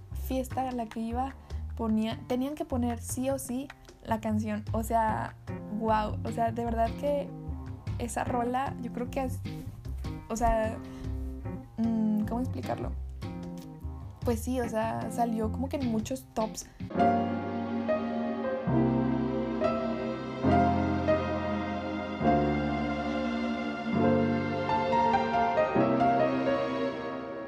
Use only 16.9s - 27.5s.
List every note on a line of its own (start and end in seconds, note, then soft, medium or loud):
16.90 18.67 F4 medium
16.95 18.70 G2 medium
16.95 18.71 F3 soft
16.95 18.70 A#3 medium
16.95 18.70 C#4 medium
16.95 18.72 C#4 medium
16.95 22.18 G4 medium
16.99 18.73 G4 medium
16.99 17.81 F5 loud
17.89 18.42 D#5 medium
18.44 19.56 C5 medium
18.67 20.44 C2 soft
18.67 20.43 C3 soft
18.72 20.46 A#3 soft
18.72 20.45 A#3 medium
18.72 20.44 C4 medium
18.72 20.44 E4 medium
18.72 20.47 E4 soft
18.72 22.18 C5 medium
18.76 20.47 G4 medium
19.61 19.66 D#5 medium
19.61 20.44 E5 medium
20.43 22.20 F2 medium
20.43 22.20 C3 medium
20.43 22.21 G#3 medium
20.43 22.19 G#3 medium
20.47 22.20 D#4 medium
20.47 22.22 D#4 medium
20.47 22.22 G4 medium
20.47 25.71 F5 medium
20.51 21.04 F5 loud
21.08 22.19 D#5 medium
22.20 23.96 D2 medium
22.20 23.93 D3 medium
22.20 23.95 A#3 soft
22.20 25.72 A#3 medium
22.20 23.96 D4 medium
22.20 23.98 F4 medium
22.20 23.96 C5 medium
22.25 23.99 F#4 soft
22.25 23.99 C5 medium
22.25 23.08 F5 medium
23.92 25.72 G2 medium
23.92 25.73 D3 medium
23.92 25.74 A#3 medium
23.92 25.72 A4 medium
23.97 25.75 F4 medium
23.97 27.47 G4 medium
23.97 25.76 A4 medium
23.97 25.73 C5 medium
24.04 25.78 C5 medium
24.69 24.84 A5 medium
24.92 25.17 A#5 medium
25.13 25.42 G5 medium
25.33 25.53 F5 medium
25.57 25.73 D#5 medium
25.70 27.47 C4 medium
25.70 27.47 E4 medium
25.70 27.47 A#4 medium
25.70 27.47 C#5 medium
25.75 27.47 C3 medium
25.75 27.47 G3 medium
25.75 27.47 A#3 soft
25.75 27.47 E4 medium
25.75 26.45 C#5 medium
25.80 26.06 E5 medium
26.00 26.30 F5 medium
26.20 26.41 D#5 medium
26.46 27.34 C#5 medium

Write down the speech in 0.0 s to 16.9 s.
fiesta a la que iba ponía, tenían que poner sí o sí la canción. O sea, wow, o sea, de verdad que esa rola, yo creo que es, o sea, mm, ¿cómo explicarlo? Pues sí, o sea, salió como que en muchos tops